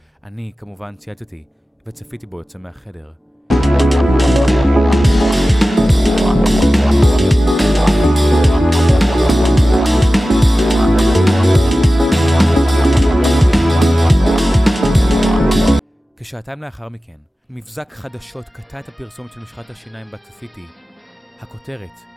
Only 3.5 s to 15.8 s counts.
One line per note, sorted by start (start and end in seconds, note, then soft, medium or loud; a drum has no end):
3.50 3.61 B1 loud
3.50 5.02 C#3 medium
3.50 5.00 B3 medium
3.50 3.57 B3 loud
3.50 3.57 C#4 medium
3.50 7.27 E4 medium
3.50 3.57 E4 medium
3.50 3.57 G#4 loud
3.50 snare soft
3.63 4.05 C#2 loud
3.63 closed hi-hat soft
3.79 4.32 B3 medium
3.79 4.32 C#4 medium
3.79 4.32 E4 medium
3.79 4.32 G#4 medium
3.79 closed hi-hat medium
3.91 closed hi-hat medium
4.08 4.61 B1 loud
4.20 open hi-hat medium
4.24 open hi-hat medium
4.28 open hi-hat soft
4.32 4.41 B3 medium
4.32 4.42 C#4 medium
4.32 4.42 E4 medium
4.32 4.42 C#5 medium
4.32 open hi-hat soft
4.36 closed hi-hat medium
4.36 open hi-hat soft
4.42 open hi-hat soft
4.45 snare medium
4.45 closed hi-hat medium
4.45 open hi-hat soft
4.64 5.03 C#2 medium
4.76 5.17 A3 loud
4.76 5.17 C#4 medium
4.76 5.17 E4 medium
4.76 5.17 G#4 loud
4.92 snare medium
4.92 closed hi-hat medium
5.04 5.46 F#1 loud
5.04 7.28 F#3 medium
5.04 7.29 A3 medium
5.04 kick loud
5.04 closed hi-hat medium
5.04 crash medium
5.04 tambourine medium
5.20 5.30 A3 medium
5.20 5.30 C#4 medium
5.20 5.30 E4 medium
5.20 5.30 G#4 loud
5.20 tambourine soft
5.32 open hi-hat medium
5.32 tambourine medium
5.49 kick medium
5.49 closed hi-hat medium
5.49 tambourine soft
5.61 snare loud
5.61 closed hi-hat medium
5.61 tambourine medium
5.77 6.31 E1 loud
5.77 5.83 A3 loud
5.77 5.83 C#4 medium
5.77 5.83 E4 medium
5.77 5.83 G#4 loud
5.77 tambourine soft
5.89 kick loud
5.89 tambourine medium
6.05 6.58 A3 medium
6.05 6.58 C#4 medium
6.05 6.58 E4 medium
6.05 6.58 G#4 medium
6.05 closed hi-hat medium
6.05 tambourine soft
6.18 closed hi-hat medium
6.18 tambourine medium
6.34 6.60 E1 medium
6.46 open hi-hat medium
6.46 tambourine medium
6.62 7.16 C#2 loud
6.62 6.68 A3 medium
6.62 6.68 C#4 medium
6.62 6.68 E4 medium
6.62 6.68 B4 medium
6.62 closed hi-hat medium
6.62 tambourine soft
6.74 snare loud
6.74 closed hi-hat medium
6.74 tambourine medium
6.91 tambourine soft
7.02 7.43 B3 loud
7.02 7.43 D4 medium
7.02 7.43 F#4 medium
7.02 7.43 G#4 loud
7.02 kick loud
7.02 tambourine loud
7.19 7.29 F#2 loud
7.19 closed hi-hat medium
7.19 tambourine soft
7.31 9.55 E3 medium
7.31 9.55 D4 medium
7.31 9.55 G#4 medium
7.31 kick loud
7.31 closed hi-hat medium
7.31 tambourine medium
7.47 7.56 B3 medium
7.47 7.56 D4 medium
7.47 7.56 F#4 medium
7.47 7.56 G#4 loud
7.47 tambourine soft
7.59 8.01 G#1 loud
7.59 snare medium
7.59 open hi-hat medium
7.59 tambourine medium
7.75 closed hi-hat medium
7.75 tambourine soft
7.87 snare loud
7.87 closed hi-hat medium
7.87 tambourine medium
8.04 8.58 D2 loud
8.04 8.09 B3 loud
8.04 8.09 D4 medium
8.04 8.09 F#4 medium
8.04 8.09 G#4 loud
8.04 tambourine soft
8.16 tambourine loud
8.32 8.85 B3 medium
8.32 8.85 D4 medium
8.32 8.85 F#4 medium
8.32 8.85 G#4 medium
8.32 tambourine soft
8.44 kick medium
8.44 closed hi-hat medium
8.44 tambourine medium
8.60 8.99 E2 loud
8.72 open hi-hat medium
8.72 tambourine loud
8.89 8.95 B3 medium
8.89 8.95 D4 medium
8.89 8.95 F#4 medium
8.89 8.95 C#5 medium
8.89 kick loud
8.89 closed hi-hat medium
8.89 tambourine soft
9.00 9.27 B1 loud
9.00 snare loud
9.00 closed hi-hat medium
9.00 tambourine medium
9.18 tambourine soft
9.29 9.55 B1 loud
9.29 9.70 A3 loud
9.29 9.70 C#4 medium
9.29 9.70 E4 medium
9.29 9.70 F#4 loud
9.29 snare soft
9.29 tambourine loud
9.45 closed hi-hat medium
9.45 tambourine soft
9.57 9.99 B1 loud
9.57 11.81 A3 medium
9.57 11.81 B3 medium
9.57 15.79 E4 medium
9.57 kick loud
9.57 closed hi-hat medium
9.57 tambourine medium
9.74 9.83 A3 medium
9.74 9.83 C#4 medium
9.74 9.83 E4 medium
9.74 9.83 F#4 loud
9.74 tambourine soft
9.86 open hi-hat medium
9.86 tambourine medium
10.02 kick medium
10.02 closed hi-hat medium
10.02 tambourine soft
10.14 snare loud
10.14 closed hi-hat medium
10.14 tambourine medium
10.30 10.84 A1 loud
10.30 10.36 A3 loud
10.30 10.36 C#4 medium
10.30 10.36 E4 loud
10.30 10.36 F#4 loud
10.30 tambourine soft
10.42 kick loud
10.42 tambourine loud
10.58 11.11 A3 medium
10.58 11.11 C#4 medium
10.58 11.11 E4 medium
10.58 11.11 F#4 medium
10.58 closed hi-hat medium
10.58 tambourine soft
10.70 closed hi-hat medium
10.70 tambourine medium
10.87 11.12 A1 loud
10.98 open hi-hat medium
10.98 tambourine loud
11.15 11.69 F#2 loud
11.15 11.21 A3 medium
11.15 11.21 C#4 medium
11.15 11.21 E4 medium
11.15 11.21 A4 medium
11.15 closed hi-hat medium
11.15 tambourine soft
11.27 snare loud
11.27 closed hi-hat medium
11.27 tambourine medium
11.43 tambourine soft
11.55 11.96 B3 loud
11.55 11.96 C#4 medium
11.55 11.96 E4 medium
11.55 11.96 G#4 loud
11.55 kick loud
11.55 tambourine medium
11.71 11.81 B1 medium
11.71 closed hi-hat medium
11.71 tambourine soft
11.84 14.08 C#3 medium
11.84 14.08 B3 medium
11.84 kick loud
11.84 closed hi-hat medium
11.84 tambourine medium
12.00 12.09 B3 medium
12.00 12.09 C#4 medium
12.00 12.09 E4 medium
12.00 12.09 G#4 loud
12.00 tambourine soft
12.12 12.54 E2 loud
12.12 snare medium
12.12 open hi-hat medium
12.12 tambourine loud
12.28 closed hi-hat soft
12.28 tambourine soft
12.40 snare loud
12.40 closed hi-hat medium
12.40 tambourine medium
12.56 13.39 C#2 medium
12.56 12.62 B3 medium
12.56 12.62 C#4 medium
12.56 12.62 E4 medium
12.56 12.62 G#4 loud
12.56 tambourine soft
12.68 tambourine medium
12.85 13.23 B3 medium
12.85 13.23 C#4 medium
12.85 13.23 E4 medium
12.85 13.23 G#4 medium
12.85 closed hi-hat soft
12.85 tambourine soft
12.93 kick medium
12.93 closed hi-hat soft
12.97 closed hi-hat medium
12.97 tambourine medium
13.02 closed hi-hat soft
13.24 13.38 B3 medium
13.24 13.38 C#4 medium
13.24 13.38 E4 medium
13.24 13.38 G#4 medium
13.24 open hi-hat medium
13.24 tambourine loud
13.41 13.51 C#2 loud
13.41 kick loud
13.41 closed hi-hat medium
13.41 tambourine soft
13.53 14.08 E2 loud
13.53 snare loud
13.53 closed hi-hat medium
13.53 tambourine medium
13.70 tambourine soft
13.82 13.90 B3 loud
13.82 13.90 C#4 medium
13.82 13.90 E4 medium
13.82 13.90 G#4 loud
13.82 snare soft
13.82 closed hi-hat soft
13.82 tambourine loud
13.98 tambourine soft
14.10 14.52 F#1 loud
14.10 15.79 F#3 medium
14.10 15.79 A3 medium
14.10 kick loud
14.10 closed hi-hat medium
14.10 tambourine medium
14.26 14.36 A3 medium
14.26 14.36 C#4 medium
14.26 14.36 E4 medium
14.26 14.36 G#4 loud
14.26 tambourine soft
14.38 open hi-hat medium
14.38 tambourine medium
14.54 kick medium
14.54 closed hi-hat soft
14.54 tambourine soft
14.66 snare loud
14.66 closed hi-hat medium
14.66 tambourine medium
14.76 closed hi-hat soft
14.83 15.37 E1 loud
14.83 14.89 A3 loud
14.83 14.89 C#4 medium
14.83 14.89 E4 medium
14.83 14.89 G#4 loud
14.83 closed hi-hat soft
14.83 tambourine soft
14.95 kick loud
14.95 tambourine loud
15.11 15.64 A3 medium
15.11 15.64 C#4 medium
15.11 15.64 E4 medium
15.11 15.64 G#4 medium
15.11 closed hi-hat medium
15.11 tambourine soft
15.23 closed hi-hat medium
15.23 tambourine medium
15.39 15.65 E1 medium
15.51 open hi-hat medium
15.51 tambourine loud
15.67 15.79 C#2 loud
15.67 15.74 A3 medium
15.67 15.74 C#4 medium
15.67 15.74 E4 medium
15.67 15.74 B4 medium
15.67 closed hi-hat medium
15.67 tambourine soft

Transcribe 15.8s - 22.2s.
כשעתיים לאחר מכן, מבזק חדשות קטע את הפרסומת של משחת השיניים בה צפיתי. הכותרת